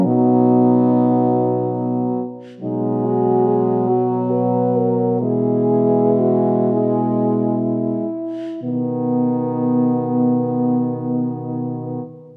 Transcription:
0.05 2.27 B2 soft
0.05 2.23 F#3 soft
0.05 2.23 B3 soft
0.05 2.19 D#4 medium
2.60 8.06 B2 soft
2.60 5.17 F#3 soft
2.60 3.89 G#3 soft
2.60 3.07 D#4 soft
3.05 3.49 F#4 medium
3.47 3.91 G#4 soft
3.87 5.20 F#3 soft
3.87 4.32 F#4 soft
4.31 4.78 B4 soft
4.77 5.22 A#4 medium
5.21 6.70 E3 soft
5.21 8.05 G#3 soft
5.21 6.22 G#4 medium
6.20 6.75 F#4 soft
6.73 7.61 G#3 soft
6.73 8.63 E4 soft
8.63 12.02 B2 soft
8.63 12.01 D#3 soft
8.63 12.02 B3 soft

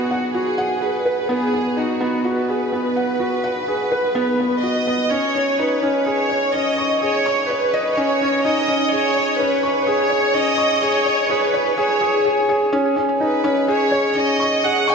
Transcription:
0.00 1.29 B3 medium
0.00 1.77 D#4 medium
0.00 0.35 F#4 medium
0.00 0.82 G#4 medium
0.00 1.05 B4 medium
0.11 0.34 F#5 medium
0.35 0.57 F#4 medium
0.35 0.79 G#4 medium
0.58 0.72 F#5 medium
0.82 1.05 G#4 medium
0.82 1.30 B4 medium
1.05 1.20 B4 medium
1.29 1.52 B3 medium
1.29 1.78 G#4 medium
1.53 1.76 B3 medium
1.77 2.00 D#4 medium
1.77 2.25 F#4 medium
2.01 2.24 B3 medium
2.25 2.48 F#4 medium
2.25 4.63 B4 medium
2.49 2.72 G#4 medium
2.72 2.95 B3 medium
2.96 3.19 F#5 medium
3.20 3.43 F#4 medium
3.44 3.58 F#5 medium
3.68 3.91 G#4 medium
3.92 4.05 B4 medium
4.15 4.38 B3 medium
4.40 4.62 B3 medium
4.63 4.86 F#4 medium
4.63 5.07 D#5 medium
4.87 5.10 B3 medium
5.10 5.33 C#4 medium
5.10 5.58 C#5 loud
5.35 5.58 C#4 medium
5.58 5.81 D#4 medium
5.58 6.06 B4 medium
5.83 6.05 C#4 medium
6.06 6.29 G#4 medium
6.06 6.54 C#5 medium
6.29 6.52 C#5 medium
6.54 6.77 C#4 medium
6.54 7.02 D#5 medium
6.78 7.01 C#6 medium
7.01 7.24 G#4 medium
7.01 7.46 C#5 loud
7.26 7.39 C#6 medium
7.48 7.96 B4 medium
7.48 7.72 C#5 medium
7.74 7.87 D#5 medium
7.95 8.20 C#4 loud
7.95 8.44 C#5 medium
8.21 8.44 C#4 medium
8.44 8.67 D#4 medium
8.44 8.88 D#5 loud
8.68 8.91 C#4 medium
8.91 9.15 G#4 medium
8.91 9.39 C#5 loud
9.16 9.39 C#5 medium
9.38 9.62 C#4 medium
9.38 9.87 B4 medium
9.63 9.85 C#6 medium
9.86 10.10 G#4 medium
9.86 10.34 C#5 medium
10.10 10.33 C#5 medium
10.33 10.57 C#4 medium
10.33 10.82 D#5 loud
10.58 10.80 C#6 medium
10.80 11.05 G#4 medium
10.80 11.29 C#5 loud
11.06 11.28 C#5 medium
11.29 11.53 G#4 medium
11.29 11.77 B4 medium
11.54 11.76 C#5 medium
11.77 12.00 G#4 medium
11.77 12.22 C#5 medium
12.01 12.23 G#4 medium
12.25 12.47 G#4 medium
12.49 12.71 G#4 medium
12.73 12.95 C#4 loud
12.96 13.19 C#4 medium
13.20 13.43 D#4 medium
13.20 13.65 B4 medium
13.44 13.67 C#4 loud
13.68 13.91 G#4 medium
13.68 14.17 C#5 medium
13.91 14.14 C#5 medium
14.15 14.38 C#4 medium
14.15 14.64 D#5 loud
14.40 14.62 C#6 medium
14.64 14.86 G#4 medium
14.64 14.88 F#5 loud
14.88 14.95 G#5 loud
14.88 14.95 C#6 medium

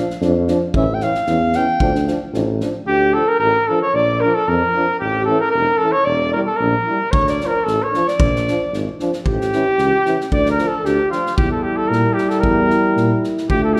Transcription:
0.10 snare soft
0.21 0.50 F2 loud
0.21 0.33 F3 medium
0.21 0.32 D4 medium
0.21 snare soft
0.47 0.59 F3 medium
0.47 0.58 D4 medium
0.47 snare soft
0.74 1.04 A1 medium
0.74 0.86 E3 medium
0.74 0.85 C#4 medium
0.74 0.96 E5 medium
0.74 kick medium
0.94 1.04 G5 medium
1.00 1.13 E3 medium
1.00 1.12 C#4 medium
1.00 1.58 F5 medium
1.00 snare soft
1.15 snare soft
1.27 1.57 E2 medium
1.27 1.38 E3 medium
1.27 1.39 C#4 medium
1.27 snare soft
1.53 1.65 E3 medium
1.53 1.65 C#4 medium
1.53 2.09 G5 medium
1.53 snare soft
1.80 2.10 D2 medium
1.80 1.91 F3 medium
1.80 1.92 D4 medium
1.80 kick loud
1.95 snare soft
2.06 2.17 F3 medium
2.06 2.19 D4 medium
2.06 snare soft
2.32 2.63 A1 medium
2.32 2.43 F3 medium
2.32 2.45 D4 medium
2.32 snare soft
2.60 2.71 F3 medium
2.60 2.72 D4 medium
2.60 snare soft
2.86 3.16 D2 medium
2.86 3.15 G4 loud
2.86 3.17 G4 loud
3.13 3.25 F3 medium
3.13 3.25 D4 medium
3.13 3.30 A4 medium
3.13 3.29 A4 medium
3.28 3.40 A#4 medium
3.28 3.39 A#4 loud
3.39 3.55 A1 medium
3.39 3.69 A#4 loud
3.39 3.70 A#4 medium
3.67 3.80 F3 medium
3.67 3.79 D4 medium
3.67 3.82 A4 medium
3.82 3.97 C#5 medium
3.82 3.96 C#5 medium
3.94 4.23 A#1 medium
3.94 4.22 D5 medium
4.21 4.34 F3 medium
4.21 4.31 D4 medium
4.21 4.36 A#4 medium
4.34 4.50 A4 medium
4.34 4.49 A4 medium
4.48 4.62 F2 loud
4.48 5.00 A#4 medium
4.48 4.99 A#4 loud
4.75 4.86 F3 medium
4.75 4.85 D4 medium
4.99 5.30 A1 medium
4.99 5.24 G4 medium
4.99 5.25 G4 medium
5.25 5.37 C#4 medium
5.25 5.39 A4 medium
5.25 5.40 A4 medium
5.29 5.39 E3 medium
5.40 5.50 A#4 medium
5.40 5.54 A#4 medium
5.51 5.68 F1 medium
5.51 5.79 A#4 loud
5.56 5.85 A#4 medium
5.78 5.90 C#4 medium
5.78 5.93 A4 medium
5.83 5.94 E3 medium
5.83 5.97 A4 medium
5.92 6.06 C#5 medium
5.96 6.10 C#5 medium
6.05 6.35 E1 medium
6.05 6.32 D5 loud
6.05 6.34 D5 medium
6.32 6.46 G3 medium
6.32 6.43 E4 medium
6.32 6.40 A#4 medium
6.32 6.41 A#4 medium
6.46 6.58 A4 medium
6.46 6.62 A4 medium
6.57 6.74 A#1 loud
6.57 7.13 A#4 medium
6.61 7.15 A#4 medium
6.87 6.99 G3 medium
6.87 6.97 E4 medium
7.11 7.42 D2 medium
7.11 7.28 C#5 medium
7.11 7.31 C#5 medium
7.11 kick loud
7.27 7.48 D5 medium
7.27 snare soft
7.32 7.53 D5 medium
7.40 7.53 F3 medium
7.40 7.51 D4 medium
7.40 snare soft
7.47 7.65 A#4 medium
7.51 7.71 A#4 medium
7.64 7.81 A1 medium
7.64 7.84 A4 medium
7.64 snare soft
7.69 7.88 A4 medium
7.83 8.09 C#5 medium
7.83 8.10 C#5 medium
7.92 8.05 F3 medium
7.92 8.02 D4 medium
7.92 snare soft
8.08 8.87 D5 loud
8.08 8.87 D5 medium
8.08 snare soft
8.19 8.48 A#1 medium
8.19 kick loud
8.36 snare soft
8.46 8.59 F3 medium
8.46 8.57 D4 medium
8.46 snare soft
8.72 8.87 G#1 medium
8.72 snare soft
9.00 9.11 F3 medium
9.00 9.10 D4 medium
9.00 snare soft
9.13 snare soft
9.24 9.55 A1 medium
9.24 10.27 G4 medium
9.24 10.28 G4 medium
9.24 kick medium
9.41 snare soft
9.53 9.64 E3 medium
9.53 9.64 C#4 medium
9.53 snare soft
9.78 9.93 C#2 medium
9.78 snare soft
10.06 10.16 E3 medium
10.06 10.16 C#4 medium
10.06 snare soft
10.21 snare soft
10.31 10.60 D2 medium
10.31 10.49 D5 medium
10.31 10.49 D5 loud
10.31 kick medium
10.46 snare soft
10.51 10.69 A#4 medium
10.51 10.71 A#4 medium
10.58 10.69 F3 medium
10.58 10.69 D4 medium
10.58 snare soft
10.67 10.87 A4 medium
10.84 10.99 D2 medium
10.84 11.10 G4 medium
10.84 11.12 G4 medium
10.84 snare soft
11.10 11.22 F3 medium
11.10 11.21 D4 medium
11.10 11.35 F4 medium
11.10 11.37 F4 medium
11.10 snare soft
11.26 snare soft
11.37 11.67 E2 medium
11.37 13.46 G3 medium
11.37 13.46 E4 medium
11.37 11.50 G4 medium
11.37 kick loud
11.51 11.64 A4 medium
11.63 11.78 G4 medium
11.76 11.90 A4 medium
11.88 12.05 A#2 medium
11.88 12.15 A#4 loud
11.92 snare soft
12.13 12.30 G4 medium
12.18 snare soft
12.29 12.40 A4 medium
12.29 snare soft
12.40 12.73 E2 medium
12.40 13.18 A#4 medium
12.40 kick medium
12.70 snare soft
12.96 13.11 A#2 medium
12.96 snare soft
13.24 snare soft
13.38 snare soft
13.50 13.79 D2 medium
13.50 13.80 A3 medium
13.50 13.80 F4 medium
13.50 13.63 G4 medium
13.50 kick medium
13.64 13.75 A4 medium
13.74 13.80 G4 medium
13.74 snare soft

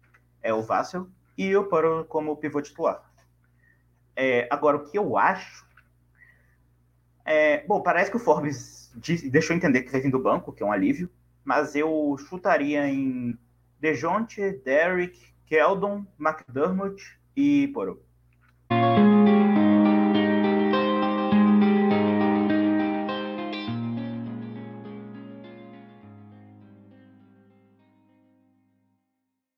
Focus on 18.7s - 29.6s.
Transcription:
18.70 18.97 A#2 medium
18.70 19.03 C#4 medium
18.70 19.03 F4 medium
18.70 19.03 C#5 medium
18.97 21.31 G#3 medium
19.26 19.84 G4 soft
19.56 20.13 D#4 soft
19.85 20.43 G4 soft
20.15 21.90 D#4 soft
20.44 21.01 G4 medium
20.73 23.07 C5 medium
21.02 21.60 G4 medium
21.32 23.71 G#3 medium
21.61 22.19 G4 soft
21.91 22.48 D#4 medium
22.20 22.78 G4 soft
22.50 23.73 D#4 medium
22.79 23.38 G4 medium
23.09 23.73 C5 medium
23.38 23.53 F4 soft
23.53 23.73 G4 soft
23.68 26.02 A#2 medium
23.97 24.54 C#4 soft
24.26 24.85 G#3 medium
24.56 25.13 C#4 soft
24.85 26.61 G#3 medium
25.14 25.72 C#4 soft
25.44 26.09 F4 medium
25.73 26.08 C#4 soft
26.02 28.94 G#2 medium
26.32 26.91 C4 soft
26.62 27.20 G3 soft
26.91 27.50 C4 soft
27.20 28.94 G3 soft
27.50 28.08 C4 soft
27.79 28.94 D#4 medium
28.09 28.94 C4 soft

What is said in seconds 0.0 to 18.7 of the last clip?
É o Vassel e o Poro como pivô titular. É, agora, o que eu acho. É, bom, parece que o Forbes deixou entender que vai vir do banco, que é um alívio, mas eu chutaria em Dejonte, Derrick, Keldon, McDermott e Poro.